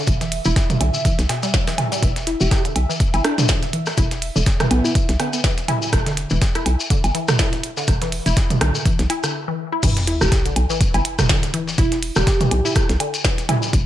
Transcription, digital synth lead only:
2.41 2.61 G4 medium
3.25 3.33 D4 medium
3.38 3.45 D4 medium
4.71 4.92 B3 medium
5.20 5.28 B3 medium
5.33 5.40 B3 medium
10.21 10.41 G4 medium
11.78 11.99 E4 medium
12.16 12.84 G4 medium

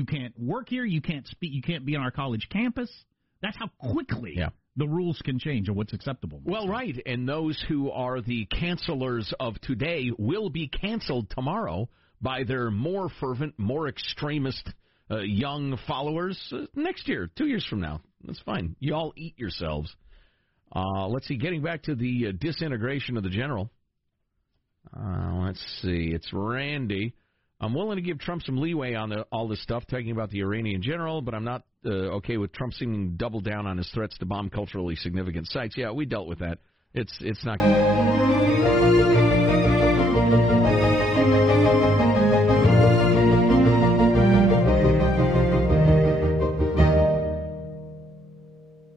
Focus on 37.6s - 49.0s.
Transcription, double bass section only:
37.60 38.42 G#1 medium
38.64 38.70 A#1 medium
38.80 38.87 A#1 soft
38.97 39.04 A#1 soft
39.14 39.20 A#1 medium
39.30 39.37 A#1 soft
39.48 39.54 A#1 medium
39.64 39.71 A#1 medium
39.81 39.88 A#1 soft
39.99 40.05 A#1 soft
40.15 40.22 A#1 soft
40.31 40.38 A#1 soft
40.49 40.55 A#1 soft
40.65 40.72 G#1 medium
40.82 40.89 G#1 soft
40.99 41.05 G#1 soft
41.15 41.22 G#1 medium
41.32 41.39 G#1 soft
41.49 41.55 G#1 medium
41.66 41.72 G#1 medium
41.82 41.89 G#1 soft
41.99 42.06 G#1 medium
42.16 42.22 G#1 soft
42.32 42.39 G#1 soft
42.49 42.55 G#1 soft
42.66 42.72 A#1 medium
42.82 42.89 A#1 medium
42.98 43.05 A#1 soft
43.15 43.22 A#1 medium
43.32 43.38 A#1 medium
43.49 43.55 A#1 medium
43.65 43.72 A#1 medium
43.82 43.88 A#1 soft
43.98 44.05 A#1 medium
44.14 44.21 A#1 medium
44.32 44.38 A#1 medium
44.49 44.55 A#1 soft
44.66 44.72 C2 medium
44.82 44.89 C2 soft
44.99 45.06 C2 soft
45.16 45.23 C2 soft
45.34 45.41 C2 soft
45.52 45.59 C2 soft
45.70 45.77 D#2 soft
45.88 45.95 D#2 soft
46.05 46.12 D#2 soft
46.23 46.30 D#2 soft
46.41 46.48 D#2 soft
46.59 46.66 D#2 soft
46.77 46.97 D#2 medium

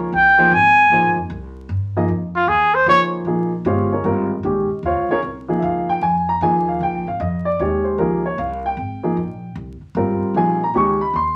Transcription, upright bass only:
0.00 0.12 C#2 medium
0.12 0.51 C2 medium
0.51 0.89 G#1 loud
0.90 1.03 A#1 medium
1.03 1.15 G#1 medium
1.16 1.29 F1 medium
1.30 1.68 C2 medium
1.69 2.07 G2 loud
2.08 2.46 F2 medium
2.47 2.85 D#2 medium
2.86 3.24 C#2 medium
3.25 3.63 A#1 medium
3.65 4.03 G1 medium
4.04 4.42 G#1 medium
4.43 4.68 A#1 medium
4.70 muted upright bass stroke soft
4.83 4.95 D#2 medium
4.95 5.08 C#2 medium
5.09 5.21 A#1 medium
5.22 5.61 C2 medium
5.62 5.86 C#2 medium
5.88 muted upright bass stroke soft
6.01 6.40 F2 medium
6.41 6.79 D#2 medium
6.80 6.94 C#2 medium
6.94 7.06 A#1 soft
7.07 7.19 G#1 medium
7.20 7.58 F2 loud
7.59 7.97 D#2 medium
7.98 8.36 C#2 medium
8.38 8.76 C2 medium
8.77 9.15 G#1 medium
9.17 9.55 A#1 medium
9.55 9.80 C2 loud
9.81 muted upright bass stroke soft
9.95 10.19 G#1 loud
10.21 muted upright bass stroke soft
10.34 10.73 A#1 medium
10.74 11.12 C#2 medium
11.13 11.35 D#2 medium

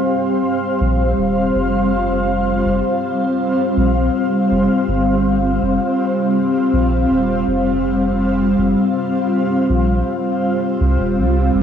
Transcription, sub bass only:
0.81 1.13 A#1 medium
1.17 1.50 D#1 medium
1.55 2.62 F1 medium
2.66 2.82 F1 medium
3.77 4.10 A#1 medium
4.51 4.67 F1 medium
4.88 5.59 G1 medium
5.62 5.79 F1 medium
6.73 7.06 A#1 medium
7.47 8.55 F1 medium
8.58 8.75 F1 medium
9.69 10.02 A#1 loud
10.81 10.97 C2 medium
10.99 11.19 D#1 medium
11.18 11.50 C2 medium
11.55 11.62 F1 medium

